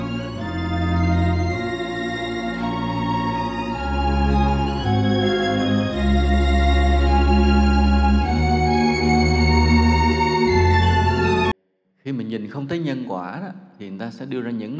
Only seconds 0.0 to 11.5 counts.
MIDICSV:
0, 0, Header, 1, 6, 480
1, 0, Start_track
1, 0, Key_signature, -5, "minor"
1, 0, Tempo, 738007
1, 996, Time_signature, 6, 3, 24, 8
1, 4342, Tempo, 790514
1, 5302, Tempo, 752823
1, 7380, End_track
2, 0, Start_track
2, 0, Title_t, "Violin section"
2, 0, Program_c, 0, 48
2, 21, Note_on_c, 0, 89, 76
2, 142, Note_on_c, 0, 90, 65
2, 143, Note_off_c, 0, 89, 0
2, 264, Note_on_c, 0, 93, 76
2, 269, Note_off_c, 0, 90, 0
2, 634, Note_on_c, 0, 96, 67
2, 635, Note_off_c, 0, 93, 0
2, 748, Note_on_c, 0, 94, 75
2, 756, Note_off_c, 0, 96, 0
2, 872, Note_off_c, 0, 94, 0
2, 876, Note_on_c, 0, 96, 75
2, 985, Note_on_c, 0, 94, 97
2, 993, Note_off_c, 0, 96, 0
2, 1707, Note_off_c, 0, 94, 0
2, 1711, Note_on_c, 0, 85, 73
2, 2186, Note_on_c, 0, 87, 83
2, 2193, Note_off_c, 0, 85, 0
2, 2427, Note_off_c, 0, 87, 0
2, 2429, Note_on_c, 0, 89, 81
2, 2782, Note_off_c, 0, 89, 0
2, 2801, Note_on_c, 0, 87, 84
2, 2903, Note_on_c, 0, 89, 83
2, 2916, Note_off_c, 0, 87, 0
2, 3027, Note_off_c, 0, 89, 0
2, 3044, Note_on_c, 0, 90, 88
2, 3151, Note_on_c, 0, 92, 104
2, 3157, Note_off_c, 0, 90, 0
2, 3859, Note_on_c, 0, 94, 112
2, 3865, Note_off_c, 0, 92, 0
2, 4551, Note_off_c, 0, 94, 0
2, 4564, Note_on_c, 0, 89, 103
2, 5298, Note_off_c, 0, 89, 0
2, 5298, Note_on_c, 0, 97, 127
2, 6709, Note_off_c, 0, 97, 0
2, 6730, Note_on_c, 0, 96, 102
2, 6852, Note_off_c, 0, 96, 0
2, 6858, Note_on_c, 0, 93, 111
2, 6966, Note_on_c, 0, 90, 96
2, 6976, Note_off_c, 0, 93, 0
2, 7091, Note_off_c, 0, 90, 0
2, 7098, Note_on_c, 0, 89, 103
2, 7214, Note_on_c, 0, 87, 120
2, 7218, Note_off_c, 0, 89, 0
2, 7336, Note_off_c, 0, 87, 0
2, 7343, Note_on_c, 0, 85, 104
2, 7380, Note_off_c, 0, 85, 0
2, 7380, End_track
3, 0, Start_track
3, 0, Title_t, "Violin section"
3, 0, Program_c, 1, 48
3, 0, Note_on_c, 1, 73, 60
3, 244, Note_off_c, 1, 73, 0
3, 271, Note_on_c, 1, 77, 59
3, 979, Note_off_c, 1, 77, 0
3, 987, Note_on_c, 1, 77, 64
3, 1694, Note_off_c, 1, 77, 0
3, 1700, Note_on_c, 1, 82, 72
3, 2425, Note_off_c, 1, 82, 0
3, 2431, Note_on_c, 1, 80, 76
3, 3145, Note_on_c, 1, 78, 70
3, 3150, Note_off_c, 1, 80, 0
3, 3386, Note_off_c, 1, 78, 0
3, 3397, Note_on_c, 1, 77, 67
3, 3626, Note_off_c, 1, 77, 0
3, 3650, Note_on_c, 1, 75, 72
3, 3875, Note_on_c, 1, 77, 89
3, 3876, Note_off_c, 1, 75, 0
3, 4572, Note_off_c, 1, 77, 0
3, 4574, Note_on_c, 1, 80, 78
3, 5288, Note_off_c, 1, 80, 0
3, 5305, Note_on_c, 1, 78, 85
3, 5548, Note_off_c, 1, 78, 0
3, 5569, Note_on_c, 1, 80, 81
3, 5790, Note_on_c, 1, 78, 78
3, 5791, Note_off_c, 1, 80, 0
3, 6020, Note_off_c, 1, 78, 0
3, 6022, Note_on_c, 1, 82, 91
3, 6733, Note_on_c, 1, 81, 95
3, 6735, Note_off_c, 1, 82, 0
3, 7380, Note_off_c, 1, 81, 0
3, 7380, End_track
4, 0, Start_track
4, 0, Title_t, "Viola section"
4, 0, Program_c, 2, 48
4, 0, Note_on_c, 2, 61, 53
4, 0, Note_on_c, 2, 65, 55
4, 236, Note_off_c, 2, 61, 0
4, 265, Note_on_c, 2, 63, 68
4, 967, Note_off_c, 2, 63, 0
4, 988, Note_on_c, 2, 61, 62
4, 2397, Note_off_c, 2, 65, 0
4, 2432, Note_on_c, 2, 65, 62
4, 3120, Note_off_c, 2, 61, 0
4, 3124, Note_off_c, 2, 65, 0
4, 3151, Note_on_c, 2, 60, 79
4, 3154, Note_on_c, 2, 66, 87
4, 3839, Note_off_c, 2, 60, 0
4, 3840, Note_off_c, 2, 66, 0
4, 3857, Note_on_c, 2, 61, 78
4, 3862, Note_on_c, 2, 65, 75
4, 5272, Note_off_c, 2, 61, 0
4, 5274, Note_off_c, 2, 65, 0
4, 5296, Note_on_c, 2, 66, 84
4, 5297, Note_on_c, 2, 58, 83
4, 6709, Note_off_c, 2, 58, 0
4, 6738, Note_on_c, 2, 57, 87
4, 7380, Note_off_c, 2, 57, 0
4, 7380, Note_off_c, 2, 66, 0
4, 7380, End_track
5, 0, Start_track
5, 0, Title_t, "Cello section"
5, 0, Program_c, 3, 48
5, 0, Note_on_c, 3, 46, 53
5, 245, Note_off_c, 3, 46, 0
5, 265, Note_on_c, 3, 41, 61
5, 993, Note_off_c, 3, 41, 0
5, 996, Note_on_c, 3, 46, 57
5, 2426, Note_on_c, 3, 49, 65
5, 2431, Note_off_c, 3, 46, 0
5, 3147, Note_on_c, 3, 44, 68
5, 3148, Note_off_c, 3, 49, 0
5, 3863, Note_off_c, 3, 44, 0
5, 3866, Note_on_c, 3, 37, 74
5, 5276, Note_off_c, 3, 37, 0
5, 5303, Note_on_c, 3, 39, 84
5, 6712, Note_off_c, 3, 39, 0
5, 6735, Note_on_c, 3, 41, 79
5, 7380, Note_off_c, 3, 41, 0
5, 7380, End_track
6, 0, Start_track
6, 0, Title_t, "Double bass section"
6, 0, Program_c, 4, 48
6, 0, Note_on_c, 4, 34, 54
6, 244, Note_off_c, 4, 34, 0
6, 270, Note_on_c, 4, 29, 50
6, 994, Note_on_c, 4, 34, 54
6, 996, Note_off_c, 4, 29, 0
6, 2421, Note_on_c, 4, 37, 65
6, 2430, Note_off_c, 4, 34, 0
6, 3143, Note_on_c, 4, 32, 63
6, 3145, Note_off_c, 4, 37, 0
6, 3857, Note_on_c, 4, 37, 75
6, 3861, Note_off_c, 4, 32, 0
6, 5272, Note_off_c, 4, 37, 0
6, 5295, Note_on_c, 4, 39, 85
6, 6707, Note_off_c, 4, 39, 0
6, 6737, Note_on_c, 4, 29, 86
6, 7380, Note_off_c, 4, 29, 0
6, 7380, End_track
0, 0, End_of_file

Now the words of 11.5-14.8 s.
khi mình nhìn không thấy nhân quả đó, thì người ta sẽ đưa ra những